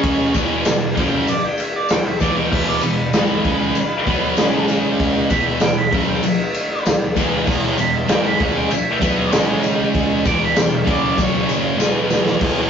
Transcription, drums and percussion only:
0.03 kick loud
0.03 ride loud
0.03 tambourine soft
0.34 kick loud
0.34 ride medium
0.34 tambourine medium
0.65 snare loud
0.65 ride loud
0.65 tambourine loud
0.97 kick loud
0.97 ride medium
0.97 tambourine soft
1.27 ride loud
1.27 tambourine medium
1.58 ride medium
1.58 tambourine medium
1.89 snare loud
1.89 ride loud
1.89 tambourine loud
2.20 kick loud
2.20 ride medium
2.20 tambourine medium
2.52 kick loud
2.52 crash loud
2.81 ride medium
2.81 tambourine medium
3.13 snare loud
3.13 ride loud
3.13 tambourine medium
3.45 kick loud
3.45 ride medium
3.75 ride medium
3.75 tambourine medium
4.07 kick loud
4.07 ride medium
4.37 snare loud
4.37 ride loud
4.37 tambourine medium
4.68 ride medium
4.68 tambourine medium
5.00 kick loud
5.00 ride loud
5.30 kick loud
5.30 ride medium
5.30 tambourine medium
5.60 snare loud
5.60 ride loud
5.60 tambourine medium
5.92 kick loud
5.92 ride medium
6.23 ride loud
6.23 tambourine medium
6.54 ride medium
6.54 tambourine medium
6.86 snare loud
6.86 ride loud
6.86 tambourine medium
7.16 kick loud
7.16 ride medium
7.16 tambourine medium
7.47 kick loud
7.47 crash loud
7.78 ride medium
7.78 tambourine medium
8.09 snare loud
8.09 ride loud
8.09 tambourine medium
8.40 kick loud
8.40 ride medium
8.71 ride loud
8.71 tambourine medium
9.02 kick loud
9.02 ride medium
9.02 tambourine medium
9.33 snare loud
9.33 ride loud
9.33 tambourine loud
9.63 ride medium
9.63 tambourine medium
9.94 kick loud
9.94 ride loud
9.94 tambourine soft
10.25 kick loud
10.25 ride medium
10.25 tambourine medium
10.56 snare loud
10.56 ride loud
10.56 tambourine loud
10.87 kick loud
10.87 ride medium
10.87 tambourine soft
11.18 kick loud
11.18 ride loud
11.18 tambourine medium
11.49 ride medium
11.49 tambourine medium
11.79 snare medium
11.79 tambourine loud
12.10 snare loud
12.10 tambourine medium
12.26 snare medium
12.41 kick loud
12.41 crash loud

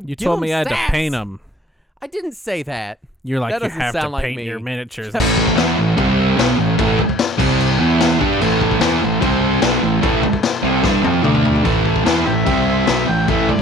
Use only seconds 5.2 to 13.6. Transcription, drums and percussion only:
5.37 kick medium
5.47 kick medium
5.58 snare loud
5.58 crash medium
5.98 kick loud
5.98 crash medium
6.39 snare loud
6.39 crash medium
6.79 kick loud
6.79 crash medium
6.99 kick medium
7.09 kick medium
7.19 snare loud
7.19 crash medium
7.39 kick loud
7.39 crash loud
7.60 crash medium
8.00 snare loud
8.00 crash medium
8.21 kick loud
8.41 crash medium
8.61 kick medium
8.71 kick medium
8.81 snare loud
8.81 crash medium
9.22 kick loud
9.22 crash medium
9.62 snare loud
9.62 crash medium
10.03 kick loud
10.03 crash medium
10.23 kick medium
10.33 kick medium
10.43 snare loud
10.43 crash medium
10.83 kick loud
10.83 snare medium
11.04 high tom medium
11.24 mid tom loud
11.35 mid tom medium
11.45 floor tom medium
11.55 floor tom medium
11.65 kick loud
11.65 crash medium
11.86 kick medium
11.96 kick medium
12.06 snare loud
12.06 crash medium
12.46 kick loud
12.46 crash medium
12.87 snare loud
12.87 crash medium
13.28 kick loud
13.28 crash medium
13.49 kick medium

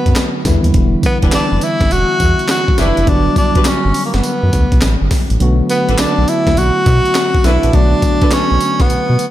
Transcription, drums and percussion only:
0.06 kick medium
0.06 closed hi-hat medium
0.15 snare loud
0.15 clap loud
0.15 closed hi-hat medium
0.15 tambourine loud
0.45 kick medium
0.45 snare medium
0.45 closed hi-hat medium
0.45 tambourine medium
0.64 closed hi-hat medium
0.74 kick loud
0.74 closed hi-hat medium
1.03 kick medium
1.03 closed hi-hat medium
1.03 tambourine medium
1.22 kick loud
1.22 closed hi-hat medium
1.32 snare loud
1.32 clap loud
1.32 closed hi-hat medium
1.32 tambourine loud
1.61 closed hi-hat medium
1.61 tambourine medium
1.81 kick loud
1.81 snare medium
1.81 closed hi-hat medium
1.91 closed hi-hat medium
1.91 tambourine medium
2.20 kick medium
2.20 closed hi-hat medium
2.20 tambourine medium
2.39 closed hi-hat medium
2.48 snare loud
2.48 clap loud
2.48 closed hi-hat medium
2.48 tambourine loud
2.68 kick loud
2.78 snare medium
2.78 closed hi-hat medium
2.78 tambourine medium
2.97 closed hi-hat medium
3.07 kick loud
3.07 closed hi-hat medium
3.36 kick medium
3.36 closed hi-hat medium
3.36 tambourine medium
3.55 kick loud
3.55 closed hi-hat medium
3.65 snare loud
3.65 clap loud
3.65 closed hi-hat medium
3.65 tambourine loud
3.94 open hi-hat medium
3.94 tambourine medium
4.14 snare medium
4.14 closed hi-hat medium
4.23 closed hi-hat medium
4.23 tambourine medium
4.53 kick loud
4.53 closed hi-hat medium
4.53 tambourine medium
4.72 kick medium
4.72 closed hi-hat soft
4.81 snare loud
4.81 clap loud
4.81 closed hi-hat medium
4.81 tambourine loud
5.11 kick medium
5.11 snare medium
5.11 open hi-hat medium
5.11 tambourine medium
5.30 closed hi-hat medium
5.40 closed hi-hat medium
5.69 closed hi-hat medium
5.69 tambourine medium
5.89 closed hi-hat medium
5.98 snare loud
5.98 clap loud
5.98 closed hi-hat medium
5.98 tambourine medium
6.28 closed hi-hat medium
6.28 tambourine medium
6.47 kick loud
6.47 snare medium
6.47 closed hi-hat medium
6.57 closed hi-hat medium
6.57 tambourine medium
6.86 kick loud
6.86 closed hi-hat medium
6.86 tambourine medium
7.05 closed hi-hat medium
7.15 snare loud
7.15 clap loud
7.15 closed hi-hat medium
7.15 tambourine loud
7.35 kick medium
7.44 snare medium
7.44 closed hi-hat medium
7.44 tambourine medium
7.63 closed hi-hat medium
7.73 kick loud
7.73 closed hi-hat medium
8.02 kick loud
8.02 closed hi-hat medium
8.02 tambourine medium
8.21 kick loud
8.21 closed hi-hat medium
8.31 snare loud
8.31 clap loud
8.31 closed hi-hat medium
8.31 tambourine medium
8.61 closed hi-hat medium
8.61 tambourine medium
8.80 kick medium
8.80 snare medium
8.80 closed hi-hat medium
8.90 closed hi-hat medium
8.90 tambourine medium
9.19 closed hi-hat medium
9.19 tambourine medium

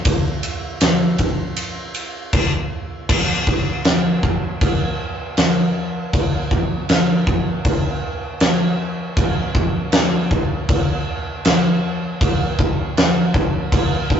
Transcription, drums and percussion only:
0.05 kick loud
0.05 ride loud
0.43 ride medium
0.81 snare loud
0.81 ride loud
1.18 kick medium
1.18 ride medium
1.56 ride medium
1.94 ride medium
2.33 kick loud
2.33 crash medium
3.09 kick loud
3.09 crash loud
3.09 crash medium
3.47 kick medium
3.85 snare loud
3.85 crash medium
4.23 kick medium
4.61 kick loud
4.61 crash medium
5.37 snare loud
5.37 crash medium
6.13 kick loud
6.13 crash medium
6.51 kick medium
6.89 snare loud
6.89 crash medium
7.27 kick medium
7.65 kick loud
7.65 crash medium
8.40 snare loud
8.40 crash medium
9.17 kick loud
9.17 crash medium
9.55 kick medium
9.92 snare loud
9.92 crash medium
10.31 kick medium
10.69 kick loud
10.69 crash medium
11.45 snare loud
11.45 crash medium
12.21 kick loud
12.21 crash medium
12.59 kick medium
12.97 snare loud
12.97 crash medium
13.34 kick medium
13.72 kick loud
13.72 crash medium
14.10 kick medium

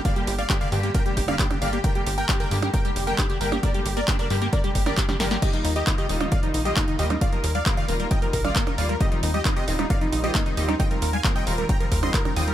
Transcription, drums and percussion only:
0.05 kick loud
0.05 closed hi-hat medium
0.16 closed hi-hat soft
0.27 open hi-hat loud
0.39 closed hi-hat soft
0.50 kick loud
0.50 clap loud
0.50 closed hi-hat loud
0.61 closed hi-hat soft
0.72 open hi-hat medium
0.83 closed hi-hat soft
0.95 kick loud
0.95 closed hi-hat loud
1.06 closed hi-hat soft
1.17 kick medium
1.17 open hi-hat loud
1.28 closed hi-hat soft
1.28 percussion blips medium
1.39 kick loud
1.39 clap loud
1.39 closed hi-hat loud
1.51 closed hi-hat soft
1.51 percussion blips medium
1.62 open hi-hat medium
1.73 closed hi-hat soft
1.84 kick loud
1.84 closed hi-hat loud
1.95 closed hi-hat soft
2.07 open hi-hat loud
2.18 closed hi-hat soft
2.29 kick loud
2.29 clap loud
2.29 closed hi-hat loud
2.40 closed hi-hat soft
2.51 open hi-hat medium
2.62 closed hi-hat soft
2.62 percussion blips medium
2.74 kick loud
2.74 closed hi-hat loud
2.85 closed hi-hat soft
2.96 open hi-hat loud
3.07 closed hi-hat soft
3.18 kick loud
3.18 clap loud
3.18 closed hi-hat loud
3.30 closed hi-hat soft
3.41 open hi-hat medium
3.52 closed hi-hat soft
3.52 percussion blips medium
3.63 kick loud
3.63 closed hi-hat loud
3.74 closed hi-hat soft
3.86 open hi-hat loud
3.97 closed hi-hat soft
4.08 kick loud
4.08 clap loud
4.08 closed hi-hat loud
4.19 closed hi-hat soft
4.30 open hi-hat medium
4.42 closed hi-hat soft
4.53 kick loud
4.53 closed hi-hat medium
4.64 closed hi-hat soft
4.75 kick medium
4.75 open hi-hat loud
4.86 closed hi-hat soft
4.86 percussion blips medium
4.97 kick loud
4.97 clap loud
4.97 closed hi-hat loud
5.09 snare medium
5.09 closed hi-hat soft
5.09 percussion blips medium
5.20 snare medium
5.20 open hi-hat medium
5.31 snare medium
5.31 closed hi-hat soft
5.42 kick loud
5.42 closed hi-hat loud
5.42 crash medium
5.53 closed hi-hat soft
5.65 open hi-hat loud
5.76 closed hi-hat soft
5.87 kick loud
5.87 clap loud
5.87 closed hi-hat loud
5.98 closed hi-hat soft
6.09 open hi-hat medium
6.21 closed hi-hat soft
6.21 percussion blips medium
6.32 kick loud
6.32 closed hi-hat loud
6.43 closed hi-hat soft
6.54 open hi-hat loud
6.65 closed hi-hat soft
6.77 kick loud
6.77 clap loud
6.77 closed hi-hat loud
6.88 closed hi-hat soft
6.99 open hi-hat medium
7.10 closed hi-hat soft
7.10 percussion blips medium
7.21 kick loud
7.21 closed hi-hat medium
7.33 closed hi-hat soft
7.44 open hi-hat loud
7.55 closed hi-hat soft
7.66 kick loud
7.66 clap loud
7.66 closed hi-hat medium
7.77 closed hi-hat soft
7.88 open hi-hat loud
8.00 closed hi-hat soft
8.11 kick loud
8.11 closed hi-hat loud
8.22 closed hi-hat soft
8.33 kick medium
8.33 open hi-hat loud
8.45 closed hi-hat soft
8.45 percussion blips medium
8.56 kick loud
8.56 clap loud
8.56 closed hi-hat medium
8.67 closed hi-hat soft
8.67 percussion blips medium
8.78 open hi-hat loud
8.89 closed hi-hat soft
9.01 kick loud
9.01 closed hi-hat medium
9.12 closed hi-hat soft
9.23 open hi-hat loud
9.34 closed hi-hat soft
9.45 kick loud
9.45 clap loud
9.45 closed hi-hat medium
9.56 closed hi-hat soft
9.68 open hi-hat loud
9.79 closed hi-hat soft
9.79 percussion blips medium
9.90 kick loud
9.90 closed hi-hat medium
10.01 closed hi-hat soft
10.13 open hi-hat loud
10.24 closed hi-hat soft
10.35 kick loud
10.35 clap loud
10.35 closed hi-hat loud
10.46 closed hi-hat soft
10.57 open hi-hat loud
10.69 closed hi-hat soft
10.69 percussion blips medium
10.80 kick loud
10.80 closed hi-hat medium
10.91 closed hi-hat soft
11.02 open hi-hat loud
11.13 closed hi-hat soft
11.24 kick loud
11.24 clap loud
11.24 closed hi-hat medium
11.36 closed hi-hat soft
11.47 open hi-hat loud
11.58 closed hi-hat soft
11.69 kick loud
11.69 closed hi-hat medium
11.80 closed hi-hat soft
11.92 kick medium
11.92 open hi-hat loud
12.03 closed hi-hat soft
12.03 percussion blips medium
12.14 kick loud
12.14 clap loud
12.14 closed hi-hat medium
12.25 closed hi-hat soft
12.25 percussion blips medium
12.36 open hi-hat loud
12.48 closed hi-hat soft

